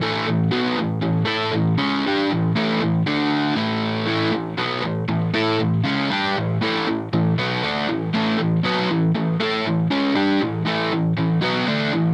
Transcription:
X:1
M:4/4
L:1/8
Q:1/4=118
K:A
V:1 name="Overdriven electric guitar" clef=bass
[A,,E,A,] [A,,E,] [B,,F,B,] [A,,E,] [A,,E,] [A,EA] [A,,E,] [C,G,C] | [=G,D=G] [A,,E,] [A,,E,A,] [A,,E,] [D,A,D]2 [A,,E,A,]2 | [A,,E,A,] [A,,E,] [B,,F,B,] [A,,E,] [A,,E,] [A,EA] [A,,E,] [C,G,C] | [=G,D=G] [A,,E,] [A,,E,A,] [A,,E,] [A,,E,] [B,,F,B,] [D,A,D] [A,,E,] |
[A,,E,A,] [A,,E,] [B,,F,B,] [A,,E,] [A,,E,] [A,EA] [A,,E,] [C,G,C] | [=G,D=G] [A,,E,] [A,,E,A,] [A,,E,] [A,,E,] [B,,F,B,] [D,A,D] [A,,E,] |]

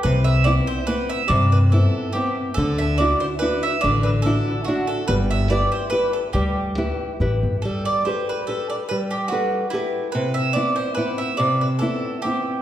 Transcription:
X:1
M:3/4
L:1/8
Q:"Swing" 1/4=143
K:G
V:1 name="Mandolin"
B e d c B e | d B A2 G2 | A e d c B e | d B A2 F A |
B e d c B A | G4 z2 | A d c B A d | B G F2 E2 |
B e d c B e | d B A2 G2 |]
V:2 name="Nylon-string guitar"
C,2 [B,CE]2 [B,CE]2 | C,2 [B,CE]2 [B,CE]2 | D,2 [DEF]2 [DEF]2 | D,2 [DEF]2 [DEF]2 |
G,2 [EGB]2 [EGB]2 | G,2 [EGB]2 [EGB]2 | G,2 [GAB]2 [GAB]2 | G,2 [G,AB]2 [GAB]2 |
C,2 [B,CE]2 [B,CE]2 | C,2 [B,CE]2 [B,CE]2 |]
V:3 name="Upright bass" clef=bass
C,,4 z2 | G,,4 z2 | D,,4 z2 | A,,,4 z2 |
G,,,4 z2 | D,,4 A,,, G,,, | z6 | z6 |
z6 | z6 |]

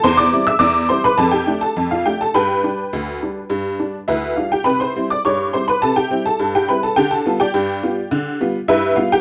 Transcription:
X:1
M:2/4
L:1/16
Q:1/4=104
K:C
V:1 name="Honky-tonk piano"
[cc'] [dd']2 [ee'] [dd']2 [cc'] [Bb] | [Aa] [Gg]2 [Aa]2 [Ff] [Gg] [Aa] | [Bgb]8- | [Bgb]4 [EBe]2 [Ff] [Gg] |
[Bb] [cc']2 [dd'] [_d_d']2 [cc'] [Bb] | [Aa] [Gg]2 [Aa]2 [Gg] [Bb] [Aa] | [Gg] [Aa]2 [Gdg]4- [Gdg]- | [Gdg]4 [EBe]2 [Ff] [Gg] |]
V:2 name="Honky-tonk piano" clef=bass
E,,2 [G,CE]2 E,,2 [G,CE]2 | F,,2 [A,D]2 F,,2 [A,D]2 | G,,2 [G,D]2 D,,2 [G,D]2 | G,,2 [G,D]2 D,,2 [G,D]2 |
C,2 [G,CE]2 G,,2 [G,CE]2 | C,2 [G,CE]2 G,,2 [G,CE]2 | D,2 [G,B,F]2 G,,2 [G,B,F]2 | D,2 [G,B,F]2 G,,2 [G,B,]2 |]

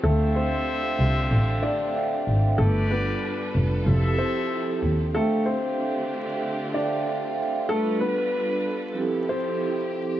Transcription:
X:1
M:4/4
L:1/16
Q:"Swing 16ths" 1/4=94
K:Ddor
V:1 name="Trumpet section"
[Ace]12- [Ace]2 z2 | [GBd]6 z2 [Ae]6 z2 | z16 | z16 |]
V:2 name="Vibraphone"
[DAcefg]6 z4 [DAcefg]2 [DAcefg]3 z | [G,DFAB]6 z2 [F,CEGA]2 [F,CEGA]2 [F,CEGA]3 z | [DAcefg]6 z4 [DAcefg]2 [DAcefg]3 z | [G,DFAB]6 z2 [F,CEGA]2 [F,CEGA]2 [F,CEGA]3 z |]
V:3 name="Upright piano"
[A,A]2 [Cc]8 [Dd]6 | [A,A]2 [B,B]8 [Cc]6 | [A,A]2 [Cc]8 [Dd]6 | [A,A]2 [B,B]8 [Cc]6 |]
V:4 name="String section"
[D,A,CDFG]16 | [G,DFAB]8 [C,F,EG]8 | [D,A,CDFG]16 | [G,DAB]8 [C,F,EG]8 |]
V:5 name="Double bass" clef=bass
D,,4 z2 C,,2 A,,,2 z4 ^G,,,2 | G,,,4 z2 F,,,2 F,,,2 z4 _E,,2 | z16 | z16 |]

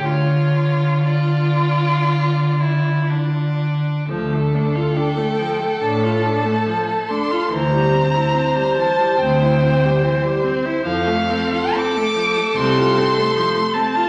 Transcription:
X:1
M:4/4
L:1/16
Q:1/4=71
K:Dm
V:1 name="Violin"
^c4 d8- d2 z2 | z4 g4 a6 c'2 | b6 a2 g6 z2 | f4 d'4 c'6 a2 |]
V:2 name="Violin"
F4 F6 E2 D4 | A16 | c16 | A16 |]
V:3 name="Viola"
F12- F2 z2 | F, A, D F D A, F, A, D F D A, F, A, D F | E, G, C E C G, E, G, C E C G, E, G, C E | F, A, C F C A, F, A, C F C A, F, A, C F |]
V:4 name="Cello" clef=bass
D,16 | D,,4 z4 A,,4 z4 | D,,4 z4 D,,4 z4 | F,,4 z4 C,,4 z4 |]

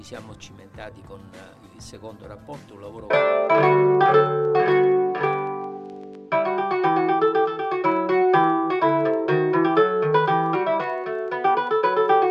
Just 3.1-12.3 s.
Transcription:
X:1
M:3/4
L:1/16
Q:1/4=118
K:G
V:1 name="Lute"
D3 E F3 G A3 F | F4 G4 z4 | [K:Em] E F G F G F G A G A G F | E2 F2 G3 F E4 |
F3 G A3 B G2 F E | F4- F G B A B A G F |]
V:2 name="Lute" clef=bass
[C,A,C]4 [D,G,B,]4 [D,F,C]4 | [G,,D,B,]4 [G,,D,B,]8 | [K:Em] G,4 E,8 | F,4 E,4 D,2 C,2 |
^D,2 E,2 F,2 D,2 E,2 G,2 | B,2 A,2 B,4 F,4 |]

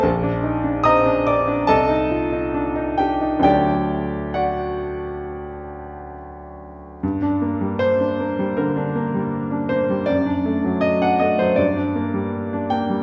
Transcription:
X:1
M:4/4
L:1/16
Q:1/4=76
K:Gm
V:1 name="Grand piano"
z4 [ebe']2 [dd']2 [Aea]6 [Gg]2 | [Gdg]4 [^Fd^f]8 z4 | z4 c4 B6 c2 | d4 e ^f e c d6 g2 |]
V:2 name="Grand piano"
B,,, D E D C D C D C,, E F E D E D E | [D,,^F,A,D]16 | G,, D B, G,2 D B, G, D, D B, G,2 D B, G, | ^F,, D A, ^F,2 D A, F, G,, D B, G,2 D B, G, |]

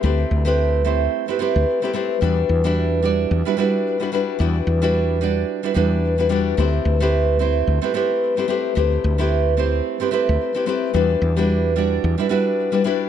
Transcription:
X:1
M:4/4
L:1/16
Q:"Swing 16ths" 1/4=110
K:Em
V:1 name="Nylon-string guitar"
[A,CEGB]3 [A,CEGB]3 [A,CEGc]3 [A,CEGB] [A,CEGB]3 [A,CEGB] [A,CEGB]2 | [G,DEFB]3 [G,DEFB]3 [G,DEFd]3 [G,DEFB] [G,DEFB]3 [G,DEFB] [G,DEFB]2 | [G,DEFB]3 [G,DEFB]3 [G,DEFd]3 [G,DEFB] [G,DEFB]3 [G,DEFB] [G,DEFB]2 | [A,CEGB]3 [A,CEGB]3 [A,CEGc]3 [A,CEGB] [A,CEGB]3 [A,CEGB] [A,CEGB]2 |
[A,CEGB]3 [A,CEGB]3 [A,CEGc]3 [A,CEGB] [A,CEGB]3 [A,CEGB] [A,CEGB]2 | [G,DEFB]3 [G,DEFB]3 [G,DEFd]3 [G,DEFB] [G,DEFB]3 [G,DEFB] [G,DEFB]2 |]
V:2 name="Fretless electric bass" clef=bass
D,, z D,,4- D,, z4 D,, z4 | E,, z E,,4- E,, z E,, z6 z | E,, z E,,4- E,, z3 E,,4- E,, z | D,, z D,,4- D,, z D,, z6 z |
D,, z D,,4- D,, z4 D,, z4 | E,, z E,,4- E,, z E,, z6 z |]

